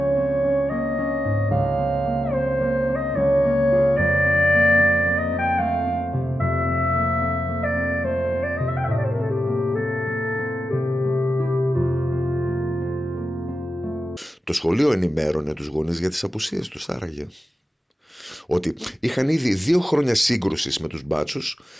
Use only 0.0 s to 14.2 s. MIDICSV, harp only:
0, 0, Header, 1, 2, 480
1, 0, Start_track
1, 0, Tempo, 815217
1, 891, Time_signature, 3, 2, 24, 8
1, 4246, Tempo, 847458
1, 5686, Tempo, 947867
1, 6166, Tempo, 1038062
1, 7769, End_track
2, 0, Start_track
2, 0, Title_t, "Harp"
2, 0, Program_c, 0, 46
2, 0, Note_on_c, 0, 37, 48
2, 0, Note_on_c, 0, 58, 39
2, 0, Note_on_c, 0, 61, 41
2, 94, Note_on_c, 0, 60, 35
2, 252, Note_off_c, 0, 61, 0
2, 259, Note_on_c, 0, 61, 40
2, 369, Note_off_c, 0, 60, 0
2, 411, Note_off_c, 0, 58, 0
2, 418, Note_on_c, 0, 58, 40
2, 572, Note_off_c, 0, 61, 0
2, 579, Note_on_c, 0, 61, 43
2, 733, Note_on_c, 0, 44, 38
2, 880, Note_off_c, 0, 37, 0
2, 887, Note_on_c, 0, 37, 54
2, 910, Note_off_c, 0, 44, 0
2, 1050, Note_on_c, 0, 60, 42
2, 1203, Note_off_c, 0, 58, 0
2, 1210, Note_on_c, 0, 58, 38
2, 1363, Note_off_c, 0, 60, 0
2, 1370, Note_on_c, 0, 60, 41
2, 1481, Note_off_c, 0, 58, 0
2, 1535, Note_on_c, 0, 58, 35
2, 1695, Note_off_c, 0, 60, 0
2, 1702, Note_on_c, 0, 60, 43
2, 1812, Note_off_c, 0, 58, 0
2, 1857, Note_off_c, 0, 37, 0
2, 1864, Note_on_c, 0, 37, 52
2, 1882, Note_off_c, 0, 60, 0
2, 2026, Note_on_c, 0, 58, 43
2, 2190, Note_on_c, 0, 65, 42
2, 2194, Note_on_c, 0, 68, 44
2, 2343, Note_on_c, 0, 41, 54
2, 2358, Note_off_c, 0, 61, 0
2, 2359, Note_off_c, 0, 37, 0
2, 2359, Note_off_c, 0, 58, 0
2, 2363, Note_off_c, 0, 68, 0
2, 2503, Note_on_c, 0, 60, 42
2, 2670, Note_on_c, 0, 58, 37
2, 2817, Note_off_c, 0, 60, 0
2, 2824, Note_on_c, 0, 60, 38
2, 2931, Note_off_c, 0, 58, 0
2, 2980, Note_on_c, 0, 58, 36
2, 3129, Note_off_c, 0, 60, 0
2, 3136, Note_on_c, 0, 60, 38
2, 3242, Note_off_c, 0, 58, 0
2, 3292, Note_on_c, 0, 57, 42
2, 3446, Note_off_c, 0, 60, 0
2, 3453, Note_on_c, 0, 60, 40
2, 3610, Note_on_c, 0, 48, 39
2, 3763, Note_off_c, 0, 41, 0
2, 3770, Note_on_c, 0, 41, 46
2, 3786, Note_off_c, 0, 48, 0
2, 3924, Note_off_c, 0, 60, 0
2, 3931, Note_on_c, 0, 60, 39
2, 4091, Note_on_c, 0, 58, 37
2, 4238, Note_off_c, 0, 60, 0
2, 4245, Note_on_c, 0, 60, 37
2, 4356, Note_off_c, 0, 58, 0
2, 4402, Note_on_c, 0, 58, 35
2, 4477, Note_off_c, 0, 65, 0
2, 4549, Note_off_c, 0, 60, 0
2, 4556, Note_on_c, 0, 60, 35
2, 4668, Note_off_c, 0, 58, 0
2, 4707, Note_off_c, 0, 57, 0
2, 4714, Note_on_c, 0, 57, 36
2, 4866, Note_off_c, 0, 60, 0
2, 4873, Note_on_c, 0, 60, 36
2, 5030, Note_on_c, 0, 48, 35
2, 5192, Note_on_c, 0, 45, 44
2, 5210, Note_off_c, 0, 48, 0
2, 5213, Note_off_c, 0, 41, 0
2, 5356, Note_off_c, 0, 60, 0
2, 5363, Note_on_c, 0, 60, 37
2, 5524, Note_on_c, 0, 58, 31
2, 5686, Note_off_c, 0, 60, 0
2, 5692, Note_on_c, 0, 60, 33
2, 5795, Note_off_c, 0, 58, 0
2, 5845, Note_on_c, 0, 58, 29
2, 6002, Note_off_c, 0, 60, 0
2, 6008, Note_on_c, 0, 60, 31
2, 6117, Note_off_c, 0, 58, 0
2, 6175, Note_on_c, 0, 48, 39
2, 6183, Note_off_c, 0, 45, 0
2, 6318, Note_off_c, 0, 57, 0
2, 6324, Note_on_c, 0, 57, 31
2, 6485, Note_on_c, 0, 64, 29
2, 6488, Note_on_c, 0, 67, 28
2, 6652, Note_on_c, 0, 41, 38
2, 6665, Note_off_c, 0, 64, 0
2, 6668, Note_off_c, 0, 48, 0
2, 6817, Note_off_c, 0, 60, 0
2, 6822, Note_on_c, 0, 60, 29
2, 6977, Note_on_c, 0, 58, 25
2, 7137, Note_off_c, 0, 60, 0
2, 7142, Note_on_c, 0, 60, 26
2, 7247, Note_off_c, 0, 58, 0
2, 7304, Note_on_c, 0, 58, 21
2, 7445, Note_off_c, 0, 60, 0
2, 7451, Note_on_c, 0, 60, 28
2, 7566, Note_off_c, 0, 58, 0
2, 7608, Note_off_c, 0, 57, 0
2, 7613, Note_on_c, 0, 57, 29
2, 7765, Note_off_c, 0, 60, 0
2, 7769, Note_off_c, 0, 41, 0
2, 7769, Note_off_c, 0, 57, 0
2, 7769, Note_off_c, 0, 67, 0
2, 7769, End_track
0, 0, End_of_file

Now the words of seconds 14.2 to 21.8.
Το σχολείο ενημέρωνε τους γονείς για τις απουσίες τους, άραγε ότι είχαν ήδη δύο χρόνια σύγκρουσης με τους μπάτσους,